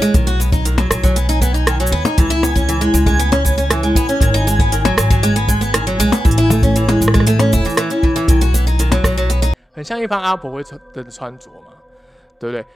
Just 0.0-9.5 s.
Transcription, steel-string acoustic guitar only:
0.02 0.13 G#3 loud
0.14 0.26 D#3 medium
0.27 0.38 F#4 loud
0.40 0.51 B3 medium
0.52 0.64 D#4 medium
0.65 0.77 D#3 medium
0.78 0.89 F#3 medium
0.91 1.02 F#3 medium
1.03 1.15 F#3 medium
1.16 1.28 B3 medium
1.29 1.40 D#4 medium
1.42 1.53 B3 medium
1.54 1.66 D#4 medium
1.67 1.79 D#3 medium
1.80 1.91 F#3 medium
1.92 2.04 B3 loud
2.05 2.17 D#4 medium
2.18 2.29 E3 medium
2.30 2.42 E4 loud
2.43 2.55 B3 medium
2.56 2.67 C#4 medium
2.69 2.81 E3 medium
2.81 2.93 G#3 medium
2.94 3.05 G#3 medium
3.06 3.19 G#3 medium
3.19 3.31 B3 medium
3.32 3.44 C#4 loud
3.45 3.56 B3 medium
3.58 3.69 C#4 medium
3.71 3.82 E3 medium
3.83 3.95 G#3 medium
3.96 4.07 B3 loud
4.09 4.20 C#4 medium
4.22 4.33 D#3 medium
4.34 4.45 D#4 loud
4.47 4.58 G#3 medium
4.60 4.71 B3 medium
4.72 4.84 D#3 medium
4.85 4.97 F#3 medium
4.98 5.09 F#3 medium
5.10 5.22 F#3 medium
5.23 5.34 G#3 medium
5.36 5.47 B3 medium
5.48 5.60 G#3 medium
5.61 5.72 B3 medium
5.74 5.85 D#3 medium
5.87 5.98 F#3 medium
6.00 6.11 G#3 loud
6.12 6.24 B3 medium
6.25 6.36 E3 medium
6.38 6.49 E4 loud
6.50 6.62 A3 medium
6.63 6.74 C#4 medium
6.76 6.88 E3 medium
6.89 7.00 G#3 medium
7.02 7.13 G#3 medium
7.14 7.26 G#3 medium
7.27 7.38 A3 medium
7.40 7.51 C#4 loud
7.53 7.64 E4 loud
7.65 7.76 E3 medium
7.78 7.89 E3 loud
7.91 8.02 C#4 medium
8.03 8.14 E3 medium
8.16 8.27 E3 medium
8.29 8.40 D#3 medium
8.41 8.53 F#4 loud
8.54 8.65 B3 medium
8.67 8.78 D#4 medium
8.80 8.91 D#3 medium
8.92 9.04 F#3 medium
9.05 9.16 F#3 medium
9.17 9.29 F#3 medium
9.30 9.41 B3 medium
9.42 9.54 D#4 loud

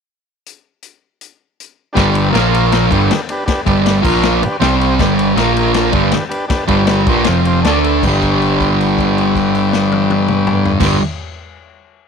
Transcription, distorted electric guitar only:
1.95 2.33 G2 medium
1.95 2.32 D3 loud
1.95 2.33 G3 loud
2.33 2.89 A#2 medium
2.33 2.90 F3 medium
2.33 2.90 A#3 loud
2.90 3.09 G2 medium
2.90 3.09 D3 medium
2.90 3.09 G3 medium
3.66 4.04 G2 loud
3.66 4.02 D3 medium
3.66 4.02 G3 medium
4.02 4.41 A#2 loud
4.02 4.41 F3 loud
4.02 4.41 A#3 medium
4.44 muted distorted electric guitar stroke medium
4.61 4.99 C3 medium
4.61 4.99 G3 loud
4.61 4.99 C4 loud
5.00 5.37 G2 loud
5.00 5.35 D3 loud
5.00 5.36 G3 loud
5.36 5.93 A#2 loud
5.36 5.93 F3 medium
5.36 5.94 A#3 medium
5.93 6.12 G2 medium
5.93 6.12 D3 medium
5.93 6.12 G3 medium
6.68 7.06 G2 medium
6.68 7.07 D3 loud
6.68 7.07 G3 loud
7.09 7.27 A#2 loud
7.09 7.27 F3 loud
7.09 7.27 A#3 loud
7.28 7.64 F2 medium
7.28 7.65 C3 medium
7.28 7.65 F3 medium
7.66 8.03 D3 medium
7.66 8.03 A3 medium
7.66 8.03 D4 loud
8.04 10.79 G2 loud
8.04 10.81 D3 loud
8.04 10.83 G3 loud
10.80 10.97 G2 loud
10.80 10.98 D3 loud
10.80 10.99 G3 medium

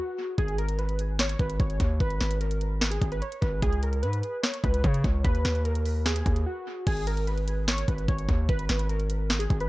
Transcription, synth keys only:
0.00 0.36 F#4 medium
0.38 0.57 G#4 loud
0.58 0.77 A#4 medium
0.79 1.17 B4 medium
1.20 1.38 C#5 medium
1.39 1.58 B4 medium
1.60 1.98 C#5 medium
2.01 2.39 B4 loud
2.41 2.88 A#4 medium
2.91 3.10 G#4 medium
3.12 3.21 B4 medium
3.22 3.40 C#5 medium
3.41 3.60 B4 medium
3.62 3.81 G#4 loud
3.83 4.02 A#4 medium
4.03 4.41 B4 medium
4.43 4.62 C#5 medium
4.64 4.82 B4 medium
4.84 5.22 C#5 medium
5.24 5.62 B4 loud
5.65 6.03 A#4 medium
6.06 6.44 G#4 medium
6.46 6.84 F#4 medium
6.87 7.06 G#4 loud
7.07 7.26 A#4 medium
7.27 7.65 B4 medium
7.69 7.87 C#5 medium
7.88 8.07 B4 medium
8.08 8.46 C#5 medium
8.49 8.87 B4 loud
8.89 9.37 A#4 medium
9.39 9.58 G#4 medium
9.61 9.69 B4 medium

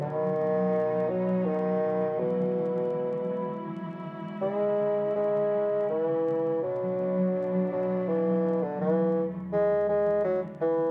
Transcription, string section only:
0.00 4.39 F#3 medium
0.00 2.17 D#4 medium
0.04 2.18 B2 medium
2.20 6.60 G#3 medium
2.20 6.60 E4 medium
4.43 6.62 C#3 medium
6.65 8.79 B2 medium
6.65 8.79 F#3 medium
6.65 8.79 D4 medium
8.79 10.90 E2 medium
8.79 9.51 C#3 medium
8.79 9.52 E3 medium
8.79 9.52 A3 medium
9.52 10.90 D3 medium
9.52 10.90 G#3 medium

